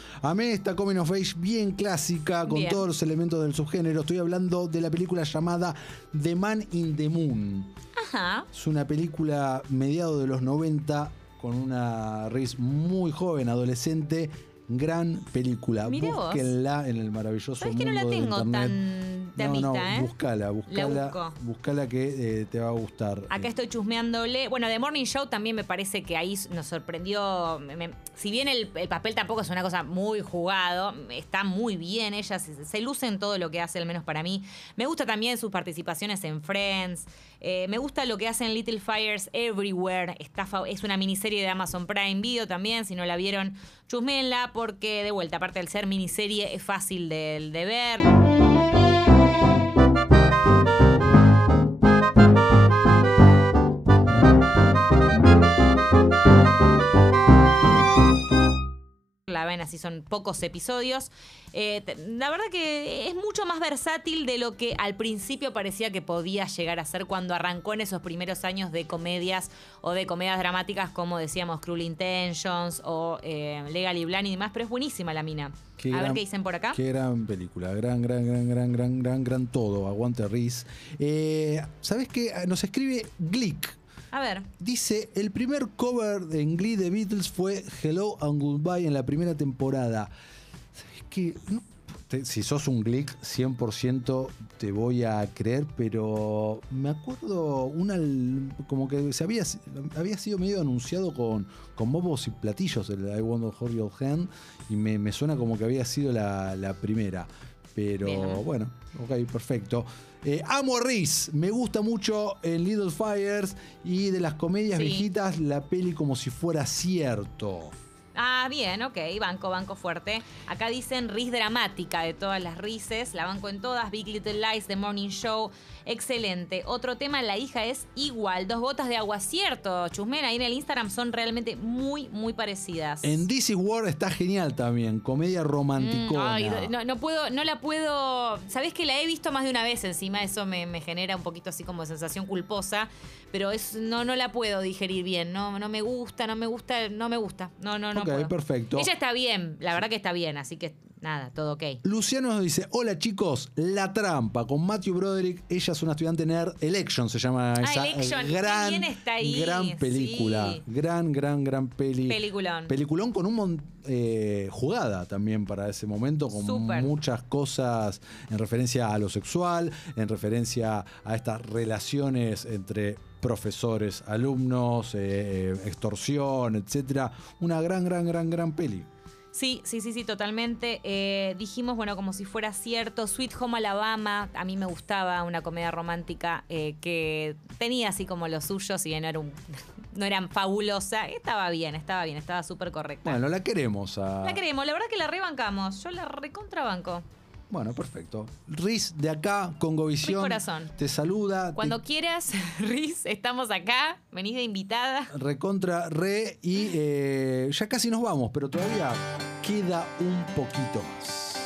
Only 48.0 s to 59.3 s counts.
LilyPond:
<<
  \new Staff \with { instrumentName = "Violin section" } { \time 3/4 \key c \major \tempo 4 = 176 r8 d'4 e'8 f'4 | e'2 r4 | \key c \minor r2. | r2. |
r2. | r2. | r2. | r2. |
r2. | r8 c'''4 d'''8 ees'''4 | ees'''8 r2 r8 | }
  \new Staff \with { instrumentName = "Bandoneon" } { \time 3/4 \key c \major << { r2. | r2 d''8 f''8 | \key c \minor g''8 ees''4 d''4 c''8~ | c''4 r4 c''8 ees''8 |
f''8 d''4 c''8 c''8 b'8~ | b'4 r4 d''8 f''8 | g''8 f''4 ees''8 ees''32 f''32 ees''16 g''8 | aes''8 f''4 ees''8 d''8 f''8~ |
f''8 ees''4 d''4 c''8~ | c''2~ c''8 r8 | c''8 r2 r8 | } \\ { r2. | r2 b'8 d''8 | ees''8 c''4 bes'4 aes'8~ | aes'4 r4 aes'8 c''8 |
c''8 bes'4 aes'8 aes'8 g'8~ | g'4 r4 b'8 d''8 | ees''8 d''4 c''8 c''16 c''16 ees''8 | f''8 d''4 c''8 aes'8 d''8~ |
d''8 c''4 b'4 g'8~ | g'2~ g'8 r8 | r2. | } >> }
  \new Staff \with { instrumentName = "Bandoneon" } { \time 3/4 \key c \major <g b f'>8 r8 <g b f'>8 r8 <g b f'>8 r8 | <b c' e'>8 r8 <b c' e'>8 r8 <b c' e'>8 r8 | \key c \minor <c' ees' g'>8 r8 <c' ees' g'>8 r8 <c' ees' g'>8 r8 | <c' ees' aes'>8 r8 <c' ees' aes'>8 r8 <c' ees' aes'>8 r8 |
<c' f' aes'>8 r8 <c' f' aes'>8 r8 <c' f' aes'>8 r8 | <b d' g'>8 r8 <b d' g'>8 r8 <b d' g'>8 r8 | <c' ees' g'>8 r8 <c' ees' g'>8 r8 <c' ees' g'>8 r8 | <c' f' aes'>8 r8 <c' f' aes'>8 r8 <c' f' aes'>8 r8 |
<c' d' g'>8 r8 <c' d' g'>8 r8 <b d' g'>8 r8 | <c' ees' g'>8 r8 <c' ees' g'>8 r8 <c' ees' g'>8 r8 | <c' ees' g'>8 r2 r8 | }
  \new Staff \with { instrumentName = "Grand piano" } { \clef bass \time 3/4 \key c \major <g,, g, d g b f'>8 r8 <d, d g b f'>8 r8 <g,, g, d g b f'>8 r8 | <c, c g b e'>8 r8 <g,, g, c g b e'>8 r8 <c, c g b e'>8 r8 | \key c \minor <c, c ees g c' g'>8 r8 <g,, g, ees g c' g'>8 r8 <c, c ees g c' g'>8 r32 f,,32 fis,,32 g,,32 | <aes,, aes, ees aes c' aes'>8 r8 <ees,, ees, ees aes c' aes'>8 r8 <aes,, aes, ees aes c' aes'>8 r8 |
<aes,, aes, f aes c' aes'>8 r8 <aes,, aes, f aes c' aes'>8 r8 <aes,, aes, f aes c' aes'>8 r8 | <g,, g, d g b g'>8 r8 <d, d g b g'>8 r8 <g,, g, d g b g'>8 r32 a,,32 bes,,32 b,,32 | <c, c ees g c' g'>8 r8 <g,, g, ees g c' g'>8 r8 <c, c ees g c' g'>8 r32 d,32 ees,32 e,32 | <f, f aes c' aes'>8 r8 <c, c f aes c' aes'>8 r8 <f, f aes c' aes'>8 r8 |
<g,, g, d g c' g'>8 r8 <d, d g c' g'>8 r8 <g,, g, d g b g'>8 r8 | <c, c ees g c' g'>8 r8 <g,, g, ees g c' g'>8 r8 <c, c ees g c' g'>8 r8 | <c, c' ees' g'>8 r2 r8 | }
  \new Staff \with { instrumentName = "Double bass" } { \clef bass \time 3/4 \key c \major g,,8 r8 d,8 r8 g,,8 r8 | c,8 r8 g,,8 r8 c,8 r8 | \key c \minor c,8 r8 g,,8 r8 c,8 fis,,8 | aes,,8 r8 ees,8 r8 aes,,8 r8 |
aes,,8 r8 aes,,8 r8 aes,,8 r8 | g,,8 r8 d,8 r8 g,,8 bes,,8 | c,8 r8 g,,8 r8 c,8 ees,8 | f,8 r8 c,8 r8 f,8 r8 |
g,,8 r8 d,8 r8 g,,8 r8 | c,8 r8 g,,8 r8 c,8 r8 | c,8 r2 r8 | }
>>